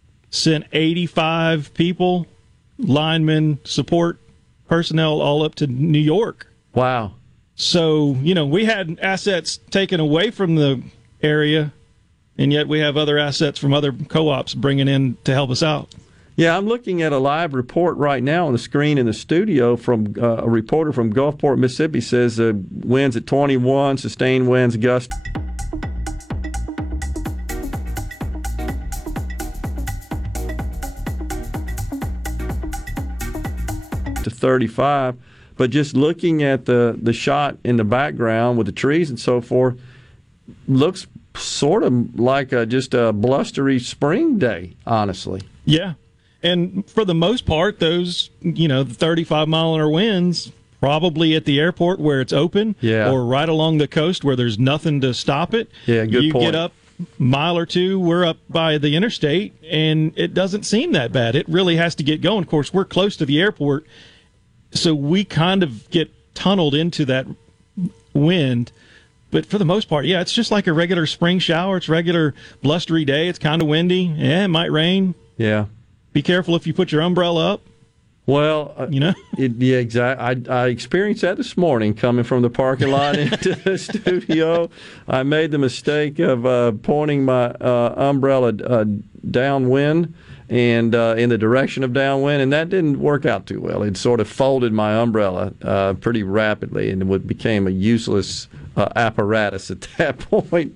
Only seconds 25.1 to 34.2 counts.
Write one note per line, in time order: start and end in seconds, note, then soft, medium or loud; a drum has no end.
25.11 open hi-hat medium
25.11 low woodblock medium
25.25 25.32 D#1 medium
25.25 claves medium
25.35 25.42 D#4 medium
25.35 kick loud
25.35 low woodblock medium
25.59 25.69 D#1 medium
25.59 open hi-hat medium
25.59 low woodblock soft
25.73 25.80 D#1 medium
25.73 25.78 D#4 medium
25.83 kick loud
25.83 claves medium
25.83 low woodblock medium
25.97 26.04 A#1 medium
26.06 26.17 D#1 medium
26.06 26.13 D#4 medium
26.06 open hi-hat medium
26.06 low woodblock medium
26.20 open hi-hat soft
26.30 26.40 F#1 medium
26.30 kick loud
26.30 low woodblock soft
26.44 26.49 D#4 medium
26.44 claves medium
26.54 26.64 A#1 medium
26.54 open hi-hat medium
26.54 low woodblock medium
26.68 26.73 D#4 medium
26.78 26.88 D#4 loud
26.78 kick loud
26.78 low woodblock medium
26.92 26.99 C#2 medium
26.92 26.95 D#4 medium
27.02 27.12 C#2 medium
27.02 open hi-hat medium
27.02 claves medium
27.02 low woodblock soft
27.16 27.23 F#1 loud
27.16 27.20 D#4 medium
27.16 open hi-hat soft
27.25 27.32 D#4 medium
27.25 kick loud
27.25 low woodblock medium
27.25 shaker medium
27.49 27.59 D#1 medium
27.49 27.62 A#3 medium
27.49 27.62 D#4 medium
27.49 27.62 F#4 medium
27.49 open hi-hat medium
27.49 claves medium
27.49 low woodblock soft
27.49 shaker medium
27.63 27.70 D#1 medium
27.63 27.68 C#4 medium
27.63 shaker soft
27.73 kick loud
27.73 low woodblock medium
27.73 shaker soft
27.87 27.94 A#1 medium
27.87 shaker soft
27.96 28.07 D#1 medium
27.96 28.04 D#4 medium
27.96 mid tom medium
27.96 open hi-hat medium
27.96 low woodblock medium
27.96 shaker medium
28.11 claves medium
28.11 shaker soft
28.21 28.31 F#1 medium
28.21 kick loud
28.21 low woodblock soft
28.21 shaker soft
28.35 28.40 D#4 medium
28.44 28.84 A#1 medium
28.44 open hi-hat medium
28.44 low woodblock medium
28.44 shaker medium
28.58 28.67 A#3 medium
28.58 28.67 D#4 medium
28.58 28.67 F#4 medium
28.58 shaker soft
28.68 28.75 C#4 medium
28.68 kick loud
28.68 claves medium
28.68 low woodblock medium
28.68 shaker medium
28.82 28.98 D#1 medium
28.92 open hi-hat medium
28.92 low woodblock soft
28.92 shaker medium
29.06 29.13 D#1 medium
29.06 29.11 D#4 medium
29.06 shaker soft
29.16 kick loud
29.16 low woodblock medium
29.16 shaker medium
29.30 claves medium
29.39 29.50 D#1 medium
29.39 29.48 A#3 medium
29.39 29.47 D#4 medium
29.39 29.48 D#4 medium
29.39 29.48 F#4 loud
29.39 open hi-hat medium
29.39 low woodblock medium
29.39 shaker loud
29.54 29.61 D#1 medium
29.54 shaker soft
29.64 kick loud
29.64 low woodblock soft
29.64 shaker soft
29.78 29.85 A#1 medium
29.78 29.82 C#4 medium
29.78 shaker soft
29.87 29.97 D#1 medium
29.87 mid tom medium
29.87 open hi-hat medium
29.87 claves medium
29.87 low woodblock medium
29.87 shaker medium
30.01 shaker soft
30.11 30.21 F#1 medium
30.11 30.18 D#4 medium
30.11 kick loud
30.11 low woodblock medium
30.11 shaker soft
30.25 mid tom medium
30.35 30.74 A#1 medium
30.35 30.48 A#3 medium
30.35 30.48 D#4 medium
30.35 30.48 F#4 medium
30.35 open hi-hat medium
30.35 low woodblock soft
30.35 shaker medium
30.49 30.54 D#4 medium
30.49 claves medium
30.49 shaker soft
30.59 kick loud
30.59 low woodblock medium
30.59 shaker soft
30.73 30.89 D#1 medium
30.73 shaker soft
30.83 30.89 C#4 medium
30.83 open hi-hat medium
30.83 low woodblock medium
30.83 shaker medium
30.97 31.04 D#1 medium
30.97 shaker soft
31.06 kick loud
31.06 claves medium
31.06 low woodblock soft
31.06 shaker medium
31.20 31.25 D#4 medium
31.30 31.40 D#1 medium
31.30 31.43 A#3 medium
31.30 31.43 D#4 medium
31.30 31.43 F#4 medium
31.30 open hi-hat loud
31.30 low woodblock medium
31.30 shaker medium
31.43 31.51 D#1 medium
31.43 shaker soft
31.54 31.61 D#4 medium
31.54 kick loud
31.54 low woodblock medium
31.54 shaker medium
31.68 31.75 A#1 medium
31.68 claves medium
31.68 shaker soft
31.78 31.88 D#1 medium
31.78 mid tom medium
31.78 open hi-hat medium
31.78 low woodblock soft
31.78 shaker medium
31.92 31.97 C#4 medium
31.92 shaker soft
32.02 32.12 F#1 medium
32.02 kick loud
32.02 low woodblock medium
32.02 shaker medium
32.25 32.65 A#1 medium
32.25 32.32 D#4 medium
32.25 open hi-hat medium
32.25 claves medium
32.25 low woodblock medium
32.25 shaker loud
32.39 32.48 A#3 medium
32.39 32.48 D#4 medium
32.39 32.48 F#4 medium
32.39 shaker soft
32.49 kick loud
32.49 low woodblock soft
32.49 shaker soft
32.63 32.79 D#1 medium
32.63 32.68 D#4 medium
32.73 open hi-hat loud
32.73 low woodblock medium
32.73 shaker medium
32.87 32.94 D#1 medium
32.87 claves medium
32.87 shaker soft
32.96 33.04 C#4 medium
32.96 kick loud
32.96 low woodblock medium
32.96 shaker medium
33.20 33.31 D#1 medium
33.20 33.29 A#3 medium
33.20 33.29 D#4 medium
33.20 33.29 F#4 medium
33.20 open hi-hat medium
33.20 low woodblock soft
33.20 shaker loud
33.34 33.42 D#1 medium
33.34 33.40 D#4 medium
33.34 shaker soft
33.44 kick loud
33.44 claves medium
33.44 low woodblock medium
33.44 shaker medium
33.58 33.66 A#1 medium
33.58 shaker soft
33.68 33.78 D#1 medium
33.68 33.75 D#4 medium
33.68 mid tom medium
33.68 open hi-hat medium
33.68 low woodblock medium
33.68 shaker medium
33.82 shaker soft
33.92 34.02 F#1 medium
33.92 kick loud
33.92 low woodblock soft
33.92 shaker soft
34.06 34.11 C#4 medium
34.06 mid tom medium
34.06 claves medium
34.16 34.24 A#1 medium
34.16 34.24 A#3 medium
34.16 34.24 D#4 medium
34.16 34.24 F#4 medium
34.16 open hi-hat medium
34.16 low woodblock medium
34.16 shaker medium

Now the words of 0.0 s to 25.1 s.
sent 85 people, linemen, support personnel all up to New York. Wow. So, you know, we had assets taken away from the area and yet we have other assets from other co-ops bringing in to help us out. Yeah, I'm looking at a live report right now on the screen in the studio from uh, a reporter from Gulfport, Mississippi says uh, winds at 21, sustained winds gust